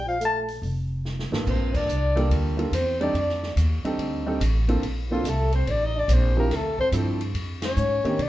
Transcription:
Already playing: A#1
0.06 F3 F5
0.20 A3, closed hi-hat
0.25 A5
0.48 open hi-hat
0.62 F1, open hi-hat
1.05 snare
1.19 snare
1.31 G#1 G2 A#3 D4 F4 A4, snare
1.46 A#1 C4, kick, crash
1.50 C5
1.74 D4 D5, kick, crash
1.87 C2, hi-hat pedal
2.16 G3 A#3 D4 F4 A4, ride
2.30 D2, ride
2.57 G3 A#3 D4 F4 A4, ride
2.72 E2 C4 C5, hi-hat pedal, ride
3.00 G3 C4 D4 D#4 A4 D5, ride
3.14 F2, ride
3.29 snare
3.43 snare
3.56 D#2, hi-hat pedal, ride
3.84 G3 C4 D4 D#4 A4, muted upright bass stroke, ride
3.98 D2, ride
4.27 G3 C4 D4 D#4 A4
4.41 A1, hi-hat pedal, ride
4.68 A#3 C4 D4 F4 A4, ride
4.82 A#1, ride
5.10 F3 A#3 C4 D4 F4 A4
5.24 C2 A3, hi-hat pedal, ride
5.29 A4
5.53 C4 C5, ride
5.67 A1 D4, ride
5.71 D5
5.83 D#4 D#5
5.97 D4 D5
6.08 A#1 C4, hi-hat pedal, ride
6.13 C5
6.36 F3 A#3 C4 D4 E4 G4 A#4
6.50 D2 A3, snare, ride
6.56 A4
6.79 C4 C5, muted upright bass stroke, kick
6.92 G2 F3 C4 D4 E4 A4, hi-hat pedal, ride
7.21 ride
7.34 F2, ride
7.62 C#4 C#5, snare, ride
7.76 G#2, hi-hat pedal
8.04 D#3 A#3 C4 D4 G4, muted upright bass stroke, ride
8.19 C3 D4, ride
8.23 D5

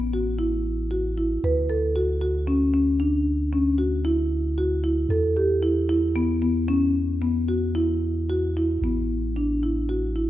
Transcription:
Already playing: A1
0.13 F#4
0.39 E4
0.91 F#4
1.18 E4
1.44 D2 B4
1.70 A4
1.96 F#4
2.21 F#4
2.47 C#4
2.74 C#4
3.00 D4
3.53 C#4
3.78 F#4
4.05 E4
4.58 F#4
4.84 E4
5.09 E2 A4
5.36 G4
5.63 E4
5.89 E4
6.16 B3
6.42 B3
6.68 C#4
7.22 B3
7.48 F#4
7.75 E4
8.30 F#4
8.57 E4
8.82 A1 B3
9.36 D4
9.63 E4
9.89 F#4
10.16 E4

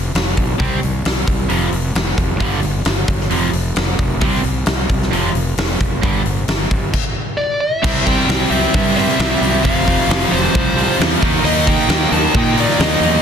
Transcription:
Already playing: F1
0.14 F1, snare, open hi-hat
0.37 B1, kick, open hi-hat
0.58 C2 C3 G3 C4, kick, open hi-hat
0.83 C2, open hi-hat
1.05 C2, snare, open hi-hat
1.28 C2, kick, open hi-hat
1.49 F1 F2 C3 F3, open hi-hat
1.72 F1, open hi-hat
1.95 F1, snare, open hi-hat
2.18 F1, kick, open hi-hat
2.40 G1 G2 D3 G3, kick, open hi-hat
2.63 G1, open hi-hat
2.85 G1, snare, open hi-hat
3.08 G1, kick, open hi-hat
3.20 snare
3.30 F1 F2 C3 F3, open hi-hat
3.53 F1, open hi-hat
3.76 F1, snare, open hi-hat
3.99 F1, kick, open hi-hat
4.21 C2 C3 G3 C4, kick, open hi-hat
4.44 C2, open hi-hat
4.66 C2, snare, open hi-hat
4.89 C2, kick, open hi-hat
5.02 snare
5.11 F1 F2 C3 F3, open hi-hat
5.35 F1, open hi-hat
5.57 F1, snare, open hi-hat
5.80 F1, kick, open hi-hat
6.03 G1 G2 D3 G3, kick, open hi-hat
6.25 G1, open hi-hat
6.48 G1, snare, open hi-hat
6.70 G1, kick, open hi-hat
6.93 kick, crash
7.37 D5
7.60 E5
7.83 C2 C3 G3 C4, kick, crash
8.05 C3 G3 C4 G5, kick, open hi-hat
8.28 C2 C3 G3 C4, snare, open hi-hat
8.50 C2 C3 G3 C4 E5, open hi-hat
8.74 G2 C3 G3 C4 E5, kick, open hi-hat
8.97 C3 G3 C4 E5, snare, open hi-hat
9.09 snare
9.19 C2 C3 G3 C4, snare, open hi-hat
9.41 C2 C3 G3 C4, open hi-hat
9.64 F1 F2 C3 F3 F5, kick, open hi-hat
9.86 F2 C3 F3, kick, open hi-hat
10.09 F1 F2 C3 F3, snare, open hi-hat
10.31 F1 F2 C3 F3 C5, open hi-hat
10.54 C2 F2 C3 F3, kick, open hi-hat
10.76 F2 C3 F3, open hi-hat
10.99 E2 F2 C3 F3, snare, open hi-hat
11.21 D#2 D#3 A#3 D#4, kick, open hi-hat
11.44 D#2 D#3 A#3 D#4 D#5, open hi-hat
11.66 D#3 A#3 D#4 G5, kick, open hi-hat
11.88 D#2 D#3 A#3 D#4, snare, open hi-hat
12.11 D#2 D#3 A#3 D#4 A5, open hi-hat
12.34 A#2 D#3 A#3 D#4 G5, kick
12.57 D#3 A#3 D#4 D5, open hi-hat
12.69 snare
12.79 D#2 D#3 A#3 D#4 D#5, snare, open hi-hat
13.00 E2 D#3 A#3 D#4, open hi-hat

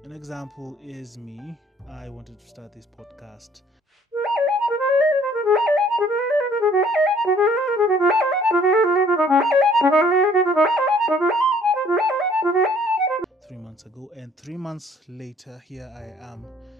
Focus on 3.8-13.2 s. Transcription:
4.12 A#4
4.25 A#5
4.36 C#5
4.47 G#5
4.59 A#5
4.69 A#4
4.78 C5
4.88 C#5
5.00 D#5
5.11 C#5
5.21 C5
5.33 A#4
5.44 G#4
5.56 A#5
5.67 D5
5.77 G#5
5.89 A#5
5.99 G#4
6.08 A#4
6.18 B4
6.30 D5
6.40 B4
6.50 A#4
6.60 G#4
6.71 F#4
6.83 A#5
6.94 D#5
7.06 G#5
7.15 A#5
7.26 F#4
7.36 G#4
7.46 A#4
7.57 C5
7.67 A#4
7.77 G#4
7.88 F#4
7.98 F4
8.10 A5
8.21 C5
8.32 F#5
8.42 A5
8.52 F4
8.61 F#4
8.73 A4
8.83 F4
8.95 F#4
9.06 F4
9.17 D#4
9.28 C#4
9.41 A#5
9.51 C#5
9.61 G#5
9.72 A#5
9.82 C#4
9.91 D#4
10.01 F4
10.11 F#4
10.23 G#4
10.32 F#4
10.44 F4
10.54 D#4
10.65 A#5
10.77 C5
10.87 G#5
10.98 A#5
11.09 D#4
11.19 F4
11.30 A#5
11.40 C6
11.51 A#5
11.62 G#5
11.74 C5
11.86 F4
11.98 A5
12.09 C5
12.20 F#5
12.31 A5
12.43 F4
12.53 F#4
12.65 A5
12.75 A#5
12.86 A5
12.98 F#5
13.08 C5
13.20 F4

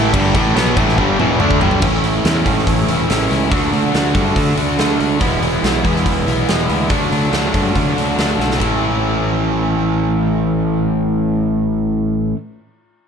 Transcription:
Already playing: A1 A2 E3 A3 E4 E5
0.13 G1 G2 D3 G3 D4 D5, kick, crash
0.34 A1 A2 E3 A3, kick, crash
0.55 B1 B2 F#3 B3, snare, crash
0.76 A1 A2 E3 A3, kick, crash
0.89 snare
0.97 G1 G2 D3 G3, kick
1.19 E1 E2 B2 E3, mid tom
1.40 D2 D3 A3 D4, mid tom
1.51 kick
1.61 G1 G2 D3 G3, floor tom
1.71 floor tom
1.82 A1 A2 E3 A3 C#4, kick, crash
1.86 E4
2.04 A3 C#4 E4, open hi-hat
2.24 E2 A2 E3 A3 C#4 E4, snare, open hi-hat
2.44 A2 E3 A3 C#4 E4, kick, open hi-hat
2.58 snare
2.67 A1, kick, open hi-hat
2.87 E1 A3 C#4 E4, open hi-hat
3.08 A1 E3 A3 C#4 E4, snare, open hi-hat
3.29 C#2 A3 C#4 E4, snare, open hi-hat
3.50 D2 D3 A3 D4 F#4, kick, open hi-hat
3.72 D2 A3 D4 F#4, open hi-hat
3.93 D2 D3 A3 D4 F#4, snare, open hi-hat
4.14 G2 D3 A3 D4 F#4, kick, open hi-hat
4.36 D3, kick, open hi-hat
4.55 D2 A3 D4 F#4, open hi-hat
4.77 D2 D3 A3 D4 F#4, snare, open hi-hat
4.98 D2 A3 D4 F#4, open hi-hat
5.20 E1 E3 G#3 B3 E4, kick, open hi-hat
5.41 G#3 B3 E4, open hi-hat
5.62 B1 E3 G#3 B3 E4, snare, open hi-hat
5.84 E2 E3 G#3 B3 E4, kick, open hi-hat
5.96 snare
6.06 E1, kick, open hi-hat
6.27 B1 G#3 B3 E4, open hi-hat
6.47 E1 E3 G#3 B3 E4, snare, open hi-hat
6.68 D2 G#3 B3 E4, open hi-hat
6.88 D2 D3 F#3 A3 D4 F#4, kick, open hi-hat
7.11 D2 F#3 A3 D4, open hi-hat
7.31 D2 D3 F#3 A3 D4, snare, open hi-hat
7.53 G2 D3 A3 D4 F#4, kick, open hi-hat
7.76 D3, kick, open hi-hat
7.96 D2 F#3 A3 D4, open hi-hat
8.17 D2 D3 F#3 A3 D4, snare, open hi-hat
8.38 B1 F#3 A3 D4, snare
8.51 snare
8.58 A1 A2 E3 C#4 E4, kick, ride
8.62 A3

